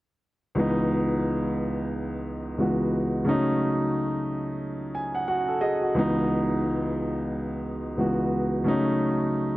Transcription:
0, 0, Header, 1, 2, 480
1, 0, Start_track
1, 0, Key_signature, 4, "minor"
1, 0, Tempo, 674157
1, 399, Time_signature, 4, 2, 24, 8
1, 6810, End_track
2, 0, Start_track
2, 0, Title_t, "Grand piano"
2, 0, Program_c, 0, 0
2, 391, Note_on_c, 0, 37, 79
2, 399, Note_on_c, 0, 52, 65
2, 406, Note_on_c, 0, 56, 66
2, 414, Note_on_c, 0, 59, 70
2, 422, Note_on_c, 0, 63, 83
2, 520, Control_c, 0, 64, 127
2, 1807, Note_off_c, 0, 37, 0
2, 1811, Note_off_c, 0, 52, 0
2, 1814, Note_off_c, 0, 56, 0
2, 1818, Note_off_c, 0, 59, 0
2, 1822, Note_off_c, 0, 63, 0
2, 1836, Note_on_c, 0, 37, 57
2, 1839, Note_on_c, 0, 52, 49
2, 1843, Note_on_c, 0, 56, 53
2, 1847, Note_on_c, 0, 59, 53
2, 1851, Note_on_c, 0, 66, 62
2, 2311, Note_on_c, 0, 49, 77
2, 2317, Note_off_c, 0, 37, 0
2, 2318, Note_on_c, 0, 54, 65
2, 2319, Note_off_c, 0, 52, 0
2, 2321, Note_off_c, 0, 56, 0
2, 2323, Note_off_c, 0, 59, 0
2, 2325, Note_off_c, 0, 66, 0
2, 2326, Note_on_c, 0, 57, 72
2, 2329, Control_c, 0, 64, 0
2, 2334, Note_on_c, 0, 61, 65
2, 2341, Note_on_c, 0, 63, 90
2, 2451, Control_c, 0, 64, 127
2, 3522, Note_on_c, 0, 80, 71
2, 3658, Note_off_c, 0, 80, 0
2, 3664, Note_on_c, 0, 78, 69
2, 3747, Note_off_c, 0, 78, 0
2, 3758, Note_on_c, 0, 66, 64
2, 3758, Note_on_c, 0, 78, 70
2, 3899, Note_off_c, 0, 66, 0
2, 3904, Note_on_c, 0, 69, 65
2, 3982, Note_off_c, 0, 78, 0
2, 3993, Note_off_c, 0, 69, 0
2, 3993, Note_on_c, 0, 68, 72
2, 3993, Note_on_c, 0, 75, 70
2, 4136, Note_off_c, 0, 68, 0
2, 4142, Note_on_c, 0, 66, 63
2, 4206, Note_off_c, 0, 49, 0
2, 4210, Note_off_c, 0, 54, 0
2, 4214, Note_off_c, 0, 57, 0
2, 4218, Note_off_c, 0, 61, 0
2, 4219, Note_off_c, 0, 75, 0
2, 4222, Note_off_c, 0, 63, 0
2, 4232, Note_on_c, 0, 37, 77
2, 4239, Note_on_c, 0, 52, 66
2, 4247, Control_c, 0, 64, 0
2, 4247, Note_on_c, 0, 56, 68
2, 4255, Note_on_c, 0, 59, 71
2, 4262, Note_on_c, 0, 63, 87
2, 4366, Control_c, 0, 64, 127
2, 4372, Note_off_c, 0, 66, 0
2, 5647, Note_off_c, 0, 37, 0
2, 5651, Note_off_c, 0, 52, 0
2, 5655, Note_off_c, 0, 56, 0
2, 5659, Note_off_c, 0, 59, 0
2, 5662, Note_off_c, 0, 63, 0
2, 5676, Note_on_c, 0, 37, 57
2, 5680, Note_on_c, 0, 52, 51
2, 5684, Note_on_c, 0, 56, 53
2, 5688, Note_on_c, 0, 59, 54
2, 5691, Note_on_c, 0, 66, 65
2, 6152, Note_on_c, 0, 49, 76
2, 6158, Note_off_c, 0, 37, 0
2, 6159, Note_on_c, 0, 54, 69
2, 6160, Note_off_c, 0, 52, 0
2, 6162, Note_off_c, 0, 56, 0
2, 6163, Note_off_c, 0, 59, 0
2, 6165, Note_off_c, 0, 66, 0
2, 6167, Note_on_c, 0, 57, 74
2, 6169, Control_c, 0, 64, 0
2, 6174, Note_on_c, 0, 61, 66
2, 6182, Note_on_c, 0, 63, 90
2, 6275, Control_c, 0, 64, 127
2, 6810, Note_off_c, 0, 49, 0
2, 6810, Note_off_c, 0, 54, 0
2, 6810, Note_off_c, 0, 57, 0
2, 6810, Note_off_c, 0, 61, 0
2, 6810, Note_off_c, 0, 63, 0
2, 6810, End_track
0, 0, End_of_file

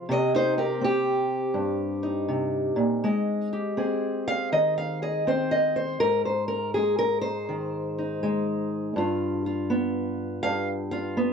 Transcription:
0, 0, Header, 1, 2, 480
1, 0, Start_track
1, 0, Tempo, 739827
1, 49, Time_signature, 4, 2, 24, 8
1, 7345, End_track
2, 0, Start_track
2, 0, Title_t, "Steel-string acoustic guitar"
2, 0, Program_c, 0, 25
2, 0, Note_on_c, 0, 72, 58
2, 57, Note_on_c, 0, 48, 75
2, 71, Note_off_c, 0, 72, 0
2, 73, Note_on_c, 0, 72, 96
2, 79, Note_off_c, 0, 72, 0
2, 79, Note_on_c, 0, 75, 110
2, 224, Note_off_c, 0, 75, 0
2, 224, Note_on_c, 0, 63, 84
2, 233, Note_on_c, 0, 72, 96
2, 373, Note_off_c, 0, 72, 0
2, 373, Note_on_c, 0, 60, 45
2, 376, Note_on_c, 0, 67, 71
2, 377, Note_off_c, 0, 63, 0
2, 382, Note_on_c, 0, 70, 77
2, 526, Note_off_c, 0, 60, 0
2, 528, Note_on_c, 0, 60, 67
2, 533, Note_off_c, 0, 67, 0
2, 536, Note_off_c, 0, 70, 0
2, 548, Note_on_c, 0, 67, 97
2, 999, Note_on_c, 0, 43, 60
2, 1015, Note_off_c, 0, 48, 0
2, 1317, Note_on_c, 0, 63, 46
2, 1483, Note_on_c, 0, 48, 59
2, 1788, Note_off_c, 0, 43, 0
2, 1791, Note_on_c, 0, 46, 63
2, 1797, Note_off_c, 0, 48, 0
2, 1967, Note_off_c, 0, 46, 0
2, 1971, Note_on_c, 0, 56, 73
2, 1973, Note_off_c, 0, 67, 0
2, 1976, Note_on_c, 0, 75, 49
2, 2286, Note_off_c, 0, 63, 0
2, 2289, Note_on_c, 0, 67, 46
2, 2444, Note_off_c, 0, 60, 0
2, 2447, Note_on_c, 0, 60, 64
2, 2452, Note_on_c, 0, 68, 47
2, 2772, Note_off_c, 0, 75, 0
2, 2774, Note_on_c, 0, 77, 108
2, 2933, Note_off_c, 0, 77, 0
2, 2934, Note_on_c, 0, 51, 64
2, 2936, Note_on_c, 0, 75, 89
2, 3094, Note_off_c, 0, 75, 0
2, 3099, Note_on_c, 0, 77, 91
2, 3241, Note_off_c, 0, 68, 0
2, 3256, Note_off_c, 0, 77, 0
2, 3257, Note_on_c, 0, 68, 50
2, 3260, Note_on_c, 0, 75, 85
2, 3410, Note_off_c, 0, 60, 0
2, 3416, Note_off_c, 0, 75, 0
2, 3419, Note_on_c, 0, 60, 71
2, 3420, Note_off_c, 0, 68, 0
2, 3425, Note_on_c, 0, 72, 81
2, 3576, Note_on_c, 0, 75, 89
2, 3579, Note_off_c, 0, 72, 0
2, 3734, Note_off_c, 0, 75, 0
2, 3737, Note_on_c, 0, 72, 83
2, 3871, Note_off_c, 0, 56, 0
2, 3872, Note_off_c, 0, 51, 0
2, 3875, Note_off_c, 0, 60, 0
2, 3893, Note_on_c, 0, 70, 107
2, 3894, Note_off_c, 0, 72, 0
2, 3902, Note_on_c, 0, 44, 67
2, 3921, Note_off_c, 0, 67, 0
2, 4052, Note_off_c, 0, 70, 0
2, 4057, Note_on_c, 0, 72, 79
2, 4200, Note_off_c, 0, 72, 0
2, 4203, Note_on_c, 0, 70, 85
2, 4367, Note_off_c, 0, 70, 0
2, 4373, Note_on_c, 0, 68, 92
2, 4385, Note_on_c, 0, 56, 66
2, 4530, Note_off_c, 0, 68, 0
2, 4532, Note_on_c, 0, 70, 109
2, 4678, Note_off_c, 0, 70, 0
2, 4681, Note_on_c, 0, 72, 100
2, 4858, Note_on_c, 0, 51, 58
2, 5180, Note_on_c, 0, 63, 46
2, 5331, Note_off_c, 0, 56, 0
2, 5339, Note_on_c, 0, 56, 69
2, 5793, Note_off_c, 0, 51, 0
2, 5794, Note_off_c, 0, 44, 0
2, 5794, Note_off_c, 0, 56, 0
2, 5799, Note_off_c, 0, 63, 0
2, 5805, Note_off_c, 0, 72, 0
2, 5813, Note_on_c, 0, 43, 77
2, 5825, Note_on_c, 0, 65, 55
2, 6127, Note_off_c, 0, 65, 0
2, 6139, Note_on_c, 0, 65, 48
2, 6293, Note_on_c, 0, 59, 72
2, 6766, Note_off_c, 0, 43, 0
2, 6766, Note_on_c, 0, 77, 109
2, 6773, Note_on_c, 0, 43, 68
2, 6927, Note_off_c, 0, 77, 0
2, 7081, Note_off_c, 0, 65, 0
2, 7081, Note_on_c, 0, 77, 89
2, 7088, Note_on_c, 0, 65, 51
2, 7239, Note_off_c, 0, 59, 0
2, 7244, Note_off_c, 0, 77, 0
2, 7247, Note_on_c, 0, 59, 71
2, 7345, Note_off_c, 0, 43, 0
2, 7345, Note_off_c, 0, 59, 0
2, 7345, Note_off_c, 0, 65, 0
2, 7345, End_track
0, 0, End_of_file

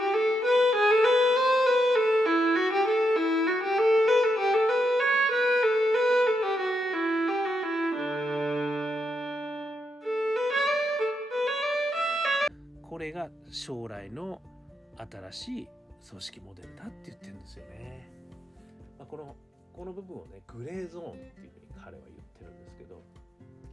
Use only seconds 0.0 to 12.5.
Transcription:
0, 0, Header, 1, 2, 480
1, 0, Start_track
1, 0, Key_signature, 2, "major"
1, 0, Tempo, 606061
1, 351, Time_signature, 6, 3, 24, 8
1, 3713, Tempo, 628272
1, 4673, Tempo, 665188
1, 5633, Tempo, 691244
1, 7553, Tempo, 631579
1, 9405, End_track
2, 0, Start_track
2, 0, Title_t, "Viola"
2, 0, Program_c, 0, 41
2, 2, Note_on_c, 0, 67, 70
2, 110, Note_on_c, 0, 69, 81
2, 115, Note_off_c, 0, 67, 0
2, 350, Note_off_c, 0, 69, 0
2, 353, Note_on_c, 0, 71, 73
2, 589, Note_off_c, 0, 71, 0
2, 596, Note_on_c, 0, 68, 81
2, 714, Note_off_c, 0, 68, 0
2, 719, Note_on_c, 0, 69, 87
2, 826, Note_on_c, 0, 71, 78
2, 838, Note_off_c, 0, 69, 0
2, 1071, Note_off_c, 0, 71, 0
2, 1078, Note_on_c, 0, 72, 80
2, 1315, Note_on_c, 0, 71, 76
2, 1316, Note_off_c, 0, 72, 0
2, 1549, Note_on_c, 0, 69, 85
2, 1555, Note_off_c, 0, 71, 0
2, 1791, Note_on_c, 0, 64, 75
2, 1793, Note_off_c, 0, 69, 0
2, 2027, Note_on_c, 0, 66, 81
2, 2035, Note_off_c, 0, 64, 0
2, 2152, Note_off_c, 0, 66, 0
2, 2160, Note_on_c, 0, 67, 79
2, 2275, Note_off_c, 0, 67, 0
2, 2276, Note_on_c, 0, 69, 72
2, 2503, Note_on_c, 0, 64, 76
2, 2509, Note_off_c, 0, 69, 0
2, 2748, Note_off_c, 0, 64, 0
2, 2748, Note_on_c, 0, 66, 66
2, 2871, Note_off_c, 0, 66, 0
2, 2877, Note_on_c, 0, 67, 72
2, 2993, Note_off_c, 0, 67, 0
2, 2995, Note_on_c, 0, 69, 80
2, 3233, Note_on_c, 0, 71, 76
2, 3235, Note_off_c, 0, 69, 0
2, 3354, Note_off_c, 0, 71, 0
2, 3354, Note_on_c, 0, 69, 69
2, 3473, Note_on_c, 0, 67, 80
2, 3474, Note_off_c, 0, 69, 0
2, 3591, Note_off_c, 0, 67, 0
2, 3595, Note_on_c, 0, 69, 80
2, 3714, Note_on_c, 0, 71, 69
2, 3715, Note_off_c, 0, 69, 0
2, 3949, Note_on_c, 0, 73, 74
2, 3951, Note_off_c, 0, 71, 0
2, 4190, Note_off_c, 0, 73, 0
2, 4190, Note_on_c, 0, 71, 72
2, 4426, Note_off_c, 0, 71, 0
2, 4431, Note_on_c, 0, 69, 71
2, 4674, Note_off_c, 0, 69, 0
2, 4676, Note_on_c, 0, 71, 80
2, 4907, Note_on_c, 0, 69, 63
2, 4908, Note_off_c, 0, 71, 0
2, 5023, Note_on_c, 0, 67, 67
2, 5025, Note_off_c, 0, 69, 0
2, 5140, Note_on_c, 0, 66, 60
2, 5143, Note_off_c, 0, 67, 0
2, 5379, Note_off_c, 0, 66, 0
2, 5388, Note_on_c, 0, 64, 60
2, 5633, Note_on_c, 0, 67, 59
2, 5636, Note_off_c, 0, 64, 0
2, 5755, Note_off_c, 0, 67, 0
2, 5757, Note_on_c, 0, 66, 55
2, 5877, Note_off_c, 0, 66, 0
2, 5879, Note_on_c, 0, 64, 64
2, 6120, Note_off_c, 0, 64, 0
2, 6123, Note_on_c, 0, 62, 48
2, 6124, Note_on_c, 0, 50, 47
2, 6811, Note_off_c, 0, 50, 0
2, 7298, Note_off_c, 0, 62, 0
2, 7548, Note_on_c, 0, 69, 59
2, 7778, Note_off_c, 0, 69, 0
2, 7796, Note_on_c, 0, 71, 67
2, 7919, Note_off_c, 0, 71, 0
2, 7922, Note_on_c, 0, 73, 64
2, 8034, Note_on_c, 0, 74, 61
2, 8040, Note_off_c, 0, 73, 0
2, 8280, Note_off_c, 0, 74, 0
2, 8281, Note_on_c, 0, 69, 57
2, 8342, Note_off_c, 0, 69, 0
2, 8521, Note_on_c, 0, 71, 58
2, 8640, Note_on_c, 0, 73, 64
2, 8643, Note_off_c, 0, 71, 0
2, 8760, Note_on_c, 0, 74, 70
2, 8765, Note_off_c, 0, 73, 0
2, 9002, Note_off_c, 0, 74, 0
2, 9004, Note_on_c, 0, 76, 66
2, 9234, Note_off_c, 0, 76, 0
2, 9234, Note_on_c, 0, 73, 74
2, 9354, Note_off_c, 0, 73, 0
2, 9354, Note_on_c, 0, 74, 75
2, 9405, Note_off_c, 0, 74, 0
2, 9405, End_track
0, 0, End_of_file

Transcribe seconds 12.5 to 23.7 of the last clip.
これが将来の新しい組織モデルだって言ってるんですよね。まあ、このこの部分をねグレーゾーンっていうふうに彼は言ってるんですけど